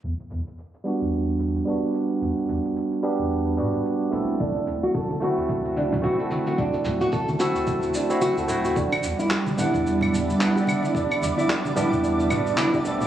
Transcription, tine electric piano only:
X:1
M:4/4
L:1/16
Q:"Swing 16ths" 1/4=110
K:Em
V:1 name="Tine electric piano"
z6 [G,B,DF]6 [G,B,DF]4- | [G,B,DF]6 [G,B,DG]4 [G,B,DF]4 [A,CEA]2- | [A,CEA]6 [A,CEF]6 [A,CEF]4- | [A,CEF]6 [A,CEA]4 z [A,CEF]3 [A,CEF] z |
z6 [G,B,Df]6 [G,B,Df]4- | [G,B,Df]6 [G,B,DG]4 [G,B,DF]4 [A,CEA]2 |]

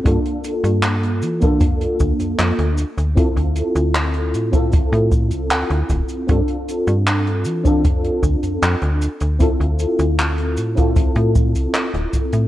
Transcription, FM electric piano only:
X:1
M:4/4
L:1/16
Q:1/4=77
K:Dm
V:1 name="FM electric piano"
[B,DFA]6- [B,DFA] [B,DFA]6- [B,DFA] z2 | [CEFA]6- [CEFA] [CEFA]8- [CEFA] | [CDFA]6- [CDFA] [CDFA]6- [CDFA] z2 | [CEFA]6- [CEFA] [CEFA]8- [CEFA] |]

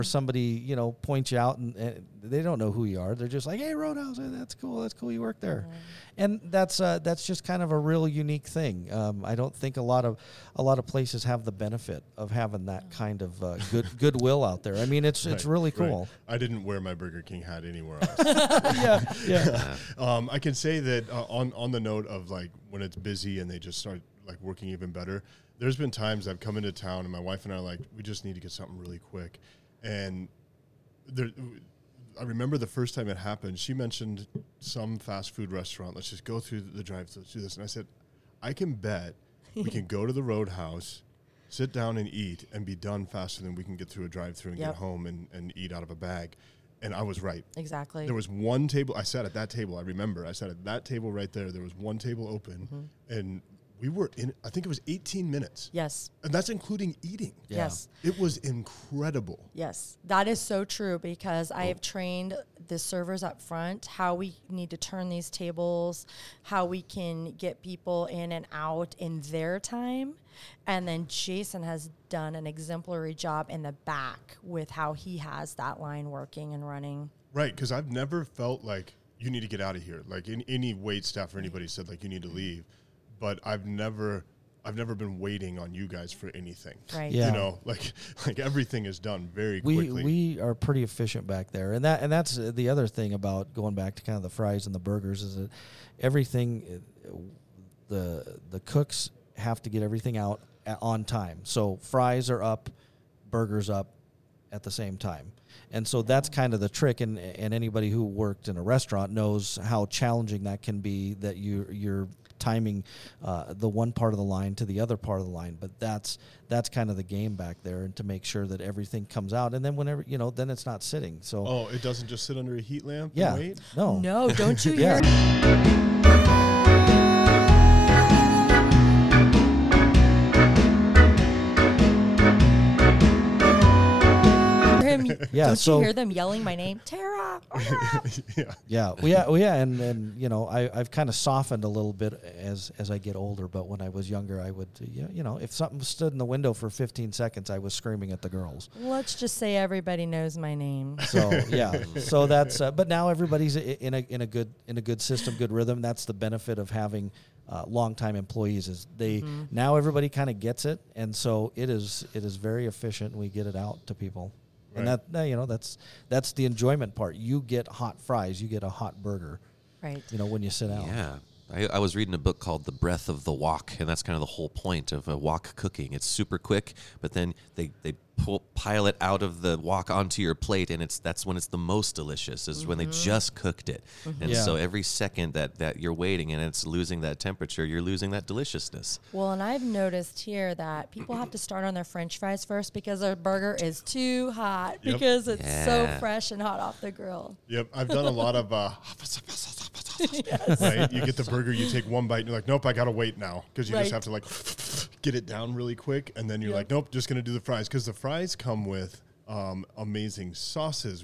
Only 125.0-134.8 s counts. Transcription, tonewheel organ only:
X:1
M:4/4
L:1/16
Q:"Swing" 1/4=98
K:Bmix
V:1 name="Tonewheel organ"
z2 [DFAc] z3 [DFAc] z3 [DFAc] z3 [DFAc] z | z2 [=DFGB] z3 [DFGB] z3 [DFG=d] z3 [DFGc] z | z2 [DFAc] z3 [DFAB] z3 [DFAc] z3 [DFAc] z | z2 [DFAc] z3 [DFAc] z3 [DFAc] z3 [DFAd] z |]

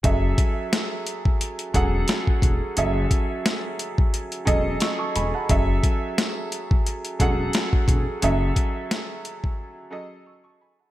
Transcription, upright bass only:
X:1
M:4/4
L:1/16
Q:"Swing 16ths" 1/4=88
K:F#dor
V:1 name="Upright bass" clef=bass
F,,,2 z8 E,,,2 z2 E,,, z | F,,,2 z8 E,,,2 z2 E,,, z | F,,,2 z8 E,,,2 z2 E,,, z | F,,,2 z12 z2 |]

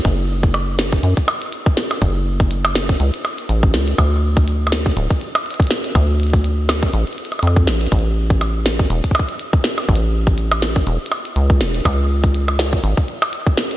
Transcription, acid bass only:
X:1
M:4/4
L:1/8
Q:"Swing 16ths" 1/4=122
K:C#phr
V:1 name="Acid bass" clef=bass
F,,,4 F,, z3 | F,,,4 C,, z A,,, C,, | D,,4 D,,, z3 | D,,4 A,,, z =F,, A,,, |
A,,,4 E,,, z3 | A,,,4 E,,, z C,, E,,, | C,,4 G,,, z3 |]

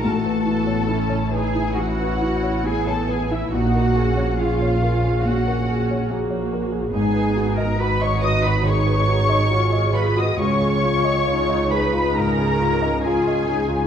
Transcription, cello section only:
X:1
M:4/4
L:1/16
Q:1/4=69
K:G#dor
V:1 name="Cello section"
=A6 G2 F4 G A G =E | F4 E4 F4 z4 | G3 A B c d B c6 B d | c6 B2 A4 G4 |]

